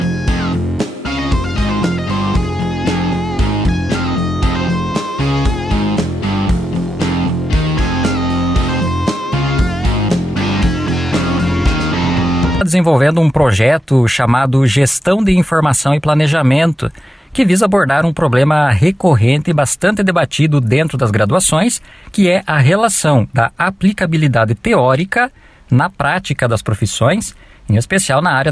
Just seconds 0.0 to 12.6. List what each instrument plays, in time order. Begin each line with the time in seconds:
Already playing: string machine C4 F4 G#4 F5
0.01 picked electric bass F1, overdriven electric guitar F2, lead electric guitar G#5, open hi-hat
0.27 picked electric bass F1, overdriven electric guitar F2, string machine C4 F4 G#4 F5, kick, open hi-hat
0.53 picked electric bass F1, overdriven electric guitar F2, open hi-hat
0.79 muted overdriven electric guitar stroke, muted picked electric bass stroke, snare, open hi-hat
1.05 picked electric bass C#2, overdriven electric guitar C#3, lead electric guitar F5, open hi-hat
1.19 lead electric guitar D#5
1.31 picked electric bass F1, overdriven electric guitar F2, lead electric guitar C5, kick, open hi-hat
1.44 lead electric guitar F5
1.55 picked electric bass G#1, overdriven electric guitar G#2, lead electric guitar D#5, kick, open hi-hat
1.69 lead electric guitar C5
1.82 picked electric bass F1, overdriven electric guitar F2, lead electric guitar F5, snare, open hi-hat
1.99 lead electric guitar D#5
2.07 picked electric bass G1, overdriven electric guitar G2, lead electric guitar C5, open hi-hat
2.34 picked electric bass F1, overdriven electric guitar F2, lead electric guitar G#4, kick, open hi-hat
2.59 picked electric bass F1, overdriven electric guitar F2, open hi-hat
2.85 picked electric bass F1, overdriven electric guitar F2, snare, open hi-hat
3.12 picked electric bass F1, overdriven electric guitar F2, open hi-hat
3.39 picked electric bass G#1, overdriven electric guitar G#2, kick, open hi-hat
3.65 picked electric bass F1, overdriven electric guitar F2, lead electric guitar G#5, kick, open hi-hat
3.89 picked electric bass F1, overdriven electric guitar F2, snare, open hi-hat
3.94 lead electric guitar F5
4.07 lead electric guitar D#5
4.16 picked electric bass F1, overdriven electric guitar F2, open hi-hat
4.41 picked electric bass F1, overdriven electric guitar F2, string machine F4 G#4 C5 F5, kick, open hi-hat
4.56 lead electric guitar C5
4.68 picked electric bass F1, overdriven electric guitar F2, open hi-hat
4.94 muted picked electric bass stroke, muted overdriven electric guitar stroke, snare, open hi-hat
5.19 picked electric bass C#2, overdriven electric guitar C#3, lead electric guitar G#4, open hi-hat
5.45 picked electric bass F1, overdriven electric guitar F2, kick, open hi-hat
5.70 picked electric bass G#1, overdriven electric guitar G#2, kick, open hi-hat
5.97 picked electric bass F1, overdriven electric guitar F2, snare, open hi-hat
6.22 picked electric bass G1, overdriven electric guitar G2, open hi-hat
6.47 picked electric bass F1, overdriven electric guitar F2, kick, open hi-hat
6.73 picked electric bass F1, overdriven electric guitar F2, open hi-hat
7.00 picked electric bass F1, overdriven electric guitar F2, snare, open hi-hat
7.25 picked electric bass F1, overdriven electric guitar F2, open hi-hat
7.29 overdriven electric guitar F2
7.50 picked electric bass D#2, overdriven electric guitar D#3, kick, open hi-hat
7.54 overdriven electric guitar D#3
7.77 picked electric bass F1, overdriven electric guitar F2, lead electric guitar G#5, kick, open hi-hat
8.04 lead electric guitar F5, snare, open hi-hat
8.17 lead electric guitar D#5
8.30 open hi-hat
8.54 picked electric bass F1, overdriven electric guitar F2, string machine C4 F4 G#4 F5, kick, open hi-hat
8.69 lead electric guitar C5
8.82 picked electric bass F1, overdriven electric guitar F2, open hi-hat
9.07 muted overdriven electric guitar stroke, muted picked electric bass stroke, snare, open hi-hat
9.32 picked electric bass C#2, overdriven electric guitar C#3, lead electric guitar F4, open hi-hat
9.58 picked electric bass F1, overdriven electric guitar F2, kick, open hi-hat
9.85 picked electric bass G#1, overdriven electric guitar G#2, kick, open hi-hat
10.10 picked electric bass F1, overdriven electric guitar F2, snare, open hi-hat
10.36 picked electric bass G1, overdriven electric guitar G2, lead electric guitar C5 G#5, open hi-hat
10.62 picked electric bass F1, overdriven electric guitar F2, lead electric guitar C5 G#5, kick, open hi-hat
10.87 picked electric bass F1, overdriven electric guitar F2, lead electric guitar C5 G#5, open hi-hat
11.12 picked electric bass F1, overdriven electric guitar F2, lead electric guitar G#4 F5, snare, open hi-hat
11.39 picked electric bass F1, overdriven electric guitar F2, lead electric guitar G#4 F5, open hi-hat
11.66 picked electric bass D#2, overdriven electric guitar D#3, lead electric guitar G#4 F5, kick, snare
11.80 snare
11.91 picked electric bass F1, overdriven electric guitar F2, lead electric guitar C5 D#5
12.03 high tom
12.17 lead electric guitar C5 D#5, mid tom
12.43 lead electric guitar A#4, floor tom
12.55 floor tom